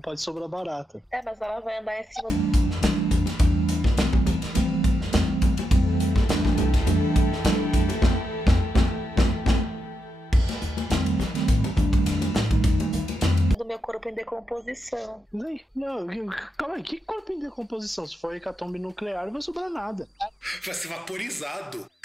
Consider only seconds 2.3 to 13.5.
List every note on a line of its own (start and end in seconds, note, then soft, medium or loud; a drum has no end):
2.30 2.66 E3 medium
2.30 2.66 G3 medium
2.30 2.67 A3 medium
2.30 2.67 D4 medium
2.54 2.76 F2 medium
2.54 kick medium
2.54 hi-hat pedal medium
2.54 ride medium
2.71 snare soft
2.82 3.23 E3 medium
2.82 2.95 F3 medium
2.82 3.24 G3 medium
2.82 3.24 A3 medium
2.82 3.24 D4 medium
2.82 snare loud
2.82 hi-hat pedal medium
2.82 ride medium
3.11 3.23 F2 medium
3.11 kick medium
3.11 hi-hat pedal medium
3.11 ride medium
3.11 low conga medium
3.26 snare soft
3.26 ride medium
3.26 high conga medium
3.39 3.85 E2 loud
3.39 3.81 E3 medium
3.39 3.81 G3 medium
3.39 3.81 A3 medium
3.39 3.82 D4 medium
3.39 kick loud
3.39 hi-hat pedal medium
3.39 ride medium
3.68 hi-hat pedal medium
3.68 ride medium
3.84 kick medium
3.84 snare soft
3.84 high conga medium
3.97 4.20 C2 medium
3.97 4.39 E3 medium
3.97 4.39 G3 medium
3.97 4.39 A3 medium
3.97 4.39 C4 medium
3.97 snare medium
3.97 hi-hat pedal medium
3.97 ride medium
4.13 kick medium
4.13 high conga medium
4.26 4.39 E2 medium
4.26 hi-hat pedal medium
4.26 ride medium
4.26 low conga medium
4.42 muted upright bass stroke soft
4.42 snare soft
4.42 ride medium
4.55 4.96 E3 medium
4.55 4.79 F3 loud
4.55 4.97 G3 medium
4.55 4.97 A3 medium
4.55 4.97 C4 loud
4.55 hi-hat pedal medium
4.55 ride medium
4.55 high conga medium
4.84 muted upright bass stroke soft
4.84 kick medium
4.84 hi-hat pedal medium
4.84 ride medium
5.01 5.11 F2 medium
5.01 snare soft
5.12 5.26 F2 medium
5.12 5.54 E3 medium
5.12 5.54 G3 medium
5.12 5.55 A3 medium
5.12 5.55 C4 medium
5.12 snare loud
5.12 hi-hat pedal medium
5.12 ride medium
5.29 muted upright bass stroke soft
5.42 5.54 F2 medium
5.42 kick medium
5.42 hi-hat pedal medium
5.42 ride medium
5.42 low conga medium
5.57 ride medium
5.57 high conga medium
5.70 6.16 F2 medium
5.70 10.28 E3 medium
5.70 6.12 E3 medium
5.70 6.12 G3 medium
5.70 6.13 A3 medium
5.70 6.13 C4 medium
5.70 10.28 E4 medium
5.70 10.29 G4 medium
5.70 10.28 A4 medium
5.70 kick loud
5.70 hi-hat pedal medium
5.70 ride medium
6.00 hi-hat pedal medium
6.00 ride medium
6.16 kick medium
6.16 snare soft
6.16 high conga medium
6.29 6.41 E2 medium
6.29 6.70 E3 medium
6.29 6.70 G3 medium
6.29 6.71 A3 medium
6.29 6.71 D4 medium
6.29 snare loud
6.29 hi-hat pedal medium
6.29 ride medium
6.45 kick medium
6.45 snare soft
6.45 high conga medium
6.58 6.80 C2 medium
6.58 hi-hat pedal medium
6.58 ride medium
6.58 low conga medium
6.74 kick medium
6.74 snare soft
6.74 ride medium
6.86 6.99 F2 medium
6.86 7.28 E3 medium
6.86 7.28 G3 medium
6.86 7.29 A3 medium
6.86 7.29 D4 medium
6.86 hi-hat pedal medium
6.86 ride medium
6.86 high conga medium
7.16 7.38 F2 medium
7.16 kick medium
7.16 hi-hat pedal medium
7.16 ride medium
7.33 snare soft
7.45 7.86 E3 medium
7.45 7.57 F3 medium
7.45 7.86 G3 medium
7.45 7.86 A3 medium
7.45 7.87 D4 medium
7.45 snare loud
7.45 hi-hat pedal medium
7.45 ride medium
7.73 7.86 F2 medium
7.73 kick medium
7.73 hi-hat pedal medium
7.73 ride medium
7.89 ride medium
7.89 high conga medium
8.02 8.14 F2 medium
8.02 8.12 F3 medium
8.02 8.12 A3 medium
8.02 8.12 C4 medium
8.02 kick medium
8.02 snare medium
8.02 high conga medium
8.46 8.56 F2 loud
8.46 8.55 F3 medium
8.46 8.55 A3 medium
8.46 8.55 C4 medium
8.46 kick medium
8.46 snare medium
8.46 high conga medium
8.75 8.85 F2 medium
8.75 8.83 F3 loud
8.75 8.84 A3 loud
8.75 8.83 C4 loud
8.75 kick medium
8.75 snare medium
8.75 high conga loud
9.16 9.29 F2 medium
9.16 9.27 F3 medium
9.16 9.27 A3 medium
9.16 9.27 C4 medium
9.16 kick medium
9.16 snare medium
9.16 high conga medium
9.46 9.58 F2 medium
9.46 9.56 F3 medium
9.46 9.56 A3 medium
9.46 9.56 C4 medium
9.46 kick medium
9.46 snare medium
9.46 high conga medium
10.33 10.45 F2 medium
10.33 kick loud
10.33 crash medium
10.49 snare soft
10.49 ride medium
10.49 high conga medium
10.62 10.84 D#2 medium
10.62 hi-hat pedal medium
10.77 ride medium
10.77 high conga medium
10.90 11.13 F2 medium
10.90 11.21 D#3 medium
10.90 11.21 G3 medium
10.90 11.21 A3 medium
10.90 11.21 C4 medium
10.90 snare medium
10.90 hi-hat pedal medium
10.90 ride medium
11.06 ride medium
11.19 11.42 F3 medium
11.19 snare soft
11.19 hi-hat pedal medium
11.19 low conga medium
11.34 11.65 D#3 medium
11.34 11.65 G3 medium
11.34 11.65 A3 medium
11.34 11.66 C4 medium
11.34 snare soft
11.34 ride medium
11.48 11.61 A2 medium
11.48 kick medium
11.48 hi-hat pedal medium
11.48 ride medium
11.64 ride medium
11.64 low conga medium
11.76 11.90 D#2 medium
11.76 12.28 D#3 medium
11.76 12.28 G3 medium
11.76 12.28 A3 medium
11.76 12.29 D4 medium
11.76 kick medium
11.76 hi-hat pedal medium
11.76 high conga medium
11.93 kick medium
11.93 ride medium
12.06 12.28 F2 medium
12.06 snare soft
12.06 hi-hat pedal medium
12.06 ride medium
12.21 ride medium
12.21 high conga medium
12.35 12.58 A2 medium
12.35 snare loud
12.35 hi-hat pedal medium
12.35 low conga medium
12.51 13.01 D#3 medium
12.51 13.01 G3 medium
12.51 13.01 A3 medium
12.51 13.01 D#4 medium
12.51 kick medium
12.51 ride medium
12.64 12.76 F2 medium
12.64 kick loud
12.64 hi-hat pedal medium
12.64 ride medium
12.80 ride medium
12.80 high conga medium
12.93 13.15 D#2 medium
12.93 hi-hat pedal medium
13.08 ride medium
13.08 high conga medium
13.21 13.44 F2 medium
13.21 13.52 D#3 medium
13.21 13.52 G3 medium
13.21 13.52 A3 medium
13.21 13.53 C4 medium
13.21 snare medium
13.21 hi-hat pedal medium
13.21 ride medium
13.37 ride medium
13.51 13.54 F3 medium
13.51 kick medium
13.51 hi-hat pedal medium